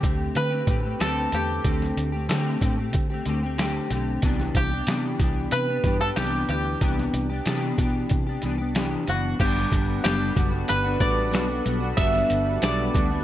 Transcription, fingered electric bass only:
0.03 D2
0.36 D3
0.67 A2
1.01 D2
1.32 E2
1.65 D2
1.97 D2
2.29 D3
2.62 A2
2.95 D3
3.26 D2
3.91 B1
4.23 C2
4.55 C2
4.87 C3
5.20 C2
5.52 C3
5.84 G2
6.17 C2
6.49 D2
6.81 C2
7.13 C2
7.46 C3
7.78 B2
8.11 C3
8.43 C2
9.08 F#1
9.40 G1
9.72 G1
10.05 F#1
10.36 F#1
10.70 G1
11.00 A1
11.34 B1
11.66 B1
11.98 G1
12.30 G1
12.63 B1
12.95 D2

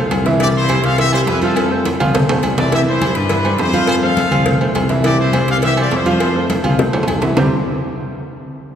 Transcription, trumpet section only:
0.40 G4 D5
0.55 E4 C5
0.83 A4 F5
0.98 G4 E5
1.13 E4 C5
1.27 E4 B4
1.41 C4 A4
2.58 F4 D5
2.73 G4 E5
2.87 E4 C5
3.15 D4 B4
3.58 E4 C5
3.87 F4 C5
4.02 A4 F5
5.05 G4 D5
5.19 E4 C5
5.50 A4 F5
5.64 G4 E5
5.78 F4 D5
5.93 E4 C5
6.08 F4 C5

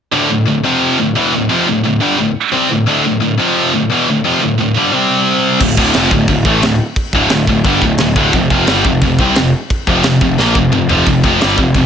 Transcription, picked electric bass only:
5.60 D1
5.78 D1
5.95 F1
6.12 D1
6.28 D1
6.45 A1
6.63 D1
7.13 D1
7.30 D1
7.48 D1
7.65 G1
7.82 D1
7.99 D1
8.16 D1
8.33 F1
8.51 F1
8.68 G1
8.85 F1
9.02 F1
9.19 C2
9.38 F1
9.87 F1
10.05 F1
10.21 F1
10.39 A#1
10.56 F1
10.72 F1
10.90 F1
11.07 F1
11.24 F1
11.42 G1
11.58 F1
11.75 F1

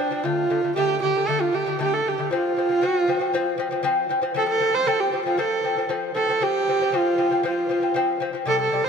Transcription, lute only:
0.10 F3 C4
0.24 D3 A3
0.50 D3 A3
0.63 D3 A3
0.76 D3 A3
1.02 D3 A3
1.16 D3 A3
1.28 D3 A3
1.53 D3 A3
1.66 D3 A3
1.79 D3 A3
2.07 D3 A3
2.18 D3 A3
2.31 F3 C4
2.57 F3 C4
2.69 F3 C4
2.82 F3 C4
3.08 F3 C4
3.19 F3 C4
3.33 F3 C4
3.58 F3 C4
3.71 F3 C4
3.83 F3 C4
4.09 F3 C4
4.22 F3 C4
4.34 F3 C4
4.60 F3 C4
4.73 F3 C4
4.86 F3 C4
5.12 F3 C4
5.26 F3 C4
5.38 F3 C4
5.63 F3 C4
5.77 F3 C4
5.89 F3 C4
6.15 F3 C4
6.28 F3 C4
6.40 F3 C4
6.68 F3 C4
6.81 F3 C4
6.92 F3 C4
7.18 F3 C4
7.31 F3 C4
7.43 F3 C4
7.69 F3 C4
7.82 F3 C4
7.94 F3 C4
8.20 F3 C4
8.33 F3 C4
8.46 C3 G3
8.72 C3 G3
8.84 C3 G3

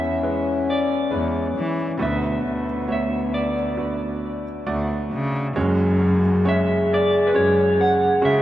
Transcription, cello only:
Already playing: E2
1.12 E2
1.57 E3
2.02 D2
2.46 D2
4.68 D2
5.13 C#3
5.57 F#2
7.34 F#2
8.22 C#3

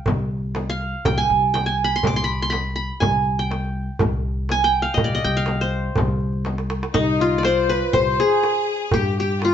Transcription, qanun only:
Already playing: F5 G5
0.70 F5
1.06 G5
1.18 G#5
1.54 G5
1.66 G#5
1.84 B5
1.96 C6
2.07 D6
2.16 C6
2.24 B5
2.42 C6
2.50 B5
2.76 B5
3.00 G#5
3.39 G5
4.51 G#5
4.64 G5
4.82 F5
4.94 D#5
5.04 D5
5.15 D#5
5.24 G5
5.37 F5
5.61 C5
6.94 D#4
7.21 F4
7.38 D5
7.45 C5
7.69 B4
7.93 C5
8.20 G#4
8.94 G4
9.20 G4
9.45 F4

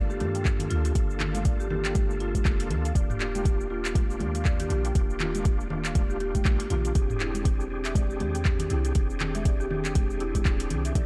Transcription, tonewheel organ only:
Already playing: A#3 D4 F4 A4
0.95 A#3 D4 F4 A4
1.70 A#3 D4 F4 A4
2.95 A#3 D4 F4 G4
3.70 A#3 D4 F4 G4
4.95 A#3 D4 F4 G4
5.70 A#3 D4 F4 G4
6.20 A#3 D4 F4 G4
6.45 A#3 D4 F4 G4
6.70 A#3 D4 F4 G4
6.95 C4 D4 G4 G#4
7.70 C4 D4 G4 G#4
8.95 C4 D4 G4 G#4
9.70 C4 D4 G4 G#4
10.95 C4 D#4 G4 A4

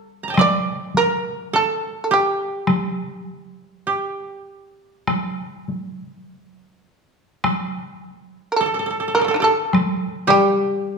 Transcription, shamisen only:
0.41 D5
0.97 A#4
1.56 A4
2.04 A4
2.14 G4
8.52 A#4
8.56 A4
9.15 A#4
9.19 D#3 G3
9.25 A3
9.31 A#3 D4
9.36 D#4
9.40 G4 A4
10.30 G4

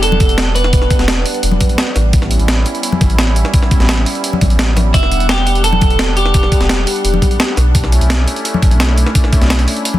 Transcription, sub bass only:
Already playing: E1
0.99 E1
1.43 E1
1.96 A1
2.40 A1
3.01 G1
3.10 A1
3.80 A1
4.41 A1
4.94 E1
6.61 E1
7.04 E1
7.57 B1
8.01 B1
8.63 A1
8.71 B1
9.41 B1

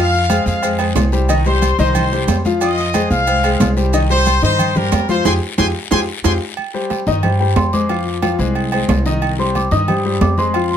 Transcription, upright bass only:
Already playing: F2
0.46 F2
0.95 C2
1.78 C2
2.27 F2
3.10 C2
3.60 C2
4.42 G2
4.92 F2
5.25 F2
5.58 F2
5.91 F2
6.24 F2
7.06 G2
7.56 F2
8.39 C2
8.88 C2
9.71 G2
10.21 F2

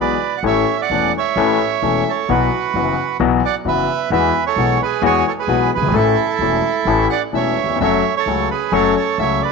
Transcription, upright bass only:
Already playing: B1
0.43 A1
0.90 E1
1.36 A1
1.82 E1
2.29 B1
2.74 F#1
3.20 B1
3.65 F#1
4.10 E2
4.56 B1
5.02 E2
5.47 B1
5.76 F#1
5.82 G1
5.87 G#1
5.92 A1
6.39 E1
6.85 A1
7.33 E1
7.80 F#1
8.26 C#2
8.72 F#1
9.18 C#2

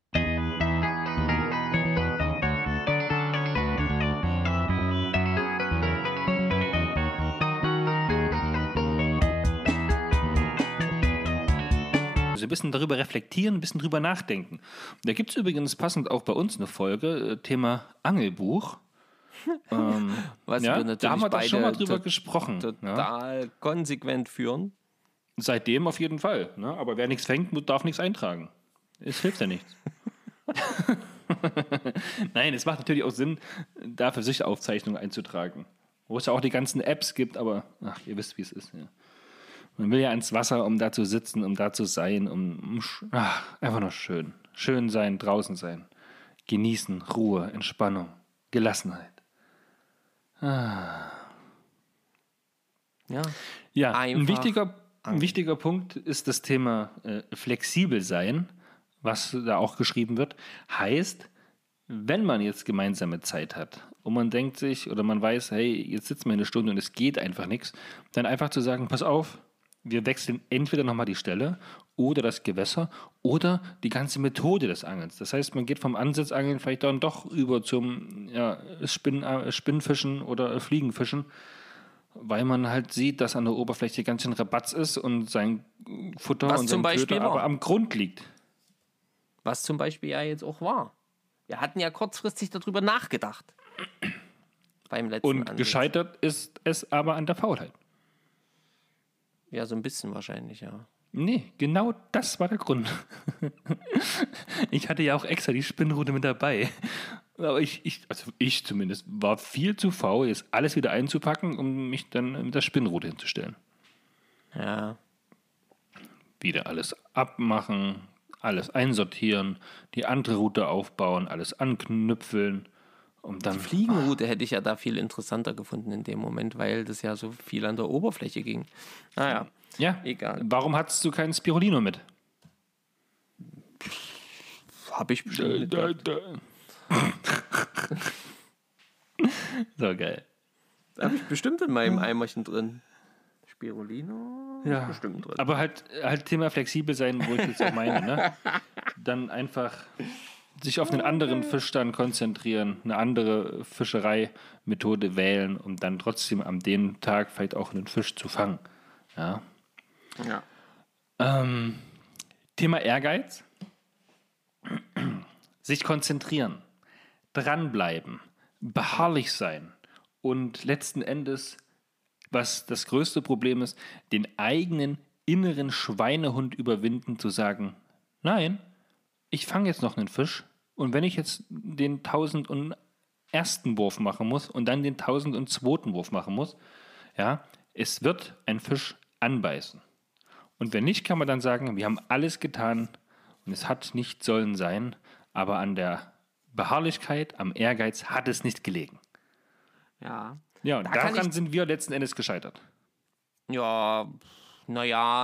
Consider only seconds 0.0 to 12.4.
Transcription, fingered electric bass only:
0.15 E2
0.26 E2
0.60 E2
1.17 D#2
1.74 E3
1.85 E3
1.97 E2
2.20 D#2
2.42 D2
2.66 D2
2.88 D3
3.10 D3
3.56 D2
3.78 D2
3.89 D2
4.23 F2
4.69 F#2
4.81 F#2
5.15 F#2
5.71 E2
6.27 F#3
6.39 F#3
6.51 F#2
6.73 E2
6.95 D#2
7.18 D#2
7.41 D#3
7.63 D#3
8.08 D#2
8.31 D#2
8.42 D#2
8.75 D#2
9.22 E2
9.32 E2
9.66 E2
10.23 D#2
10.79 E3
10.91 E3
11.03 E2
11.24 E2
11.48 D2
11.71 D2
11.93 D3
12.16 D3

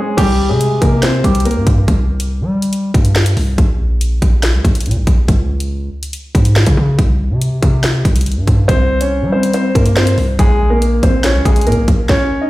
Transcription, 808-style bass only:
0.18 C2
0.50 C3
0.82 C3
1.24 C2
1.56 G2
1.67 G2
1.88 C2
2.41 G3
2.94 G2
3.37 C2
3.58 A#1
4.22 A#1
4.54 C#2
4.65 A#1
4.86 A#2
4.97 A#1
5.07 A#1
5.28 C#2
6.35 G#2
6.67 C#3
6.77 C#3
6.99 C2
7.31 C3
7.62 C3
8.05 C2
8.37 G2
8.47 G2
8.69 C2
9.22 G3
9.75 G2
10.18 C2
10.39 A#1
11.03 A#1
11.35 C#2
11.45 A#1
11.67 A#2
11.77 A#1
11.88 A#1

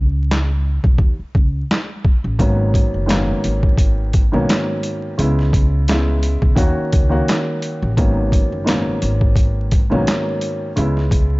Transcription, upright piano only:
2.39 G#2 D#3 F#3 A#3 B3 C#4
3.06 G#2 D#3 F#3 A#3 B3 C#4
4.32 G#2 D#3 F#3 A#3 B3 C#4
5.18 C#3 G#3 B3 E4
5.88 C#3 G#3 B3 E4
6.55 D#3 A#3 C#4 F#4
7.09 D#3 A#3 C#4 F#4
7.97 G#2 D#3 F#3 A#3 B3 C#4
8.65 G#2 D#3 F#3 A#3 B3 C#4
9.90 G#2 D#3 F#3 A#3 B3 C#4
10.76 C#3 G#3 B3 E4

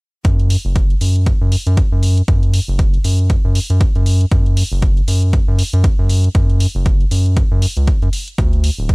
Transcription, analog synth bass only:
0.25 F#2
0.65 F#1
1.01 F#2
1.41 F#2
1.67 F#2
1.92 F#2
2.28 F#2
2.68 F#1
3.04 F#2
3.45 F#2
3.70 F#2
3.95 F#2
4.32 F#2
4.72 F#1
5.08 F#2
5.48 F#2
5.73 F#2
5.99 F#2
6.35 F#2
6.75 F#1
7.11 F#2
7.51 F#2
7.77 C#2
8.02 F#2
8.38 D2
8.78 D1

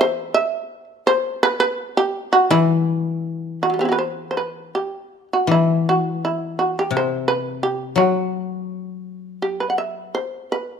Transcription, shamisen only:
0.01 C5
0.34 E5
1.07 C5
1.43 B4
1.60 B4
1.97 G4
2.33 F#4
2.51 E4
3.63 F#4
3.70 F#3
3.74 G3
3.79 B3 C4 G4
3.85 E4 F#4
3.92 B4
3.99 C5
4.31 C5
4.37 B4
4.75 G4
5.33 F#4
5.51 E4
5.89 F#4
6.25 E4
6.59 F#4
6.79 G4
6.97 C5
7.28 B4
7.63 G4
7.98 F#4
9.42 G4
9.60 B4
9.70 F#5
9.78 E5
10.15 C5
10.52 B4

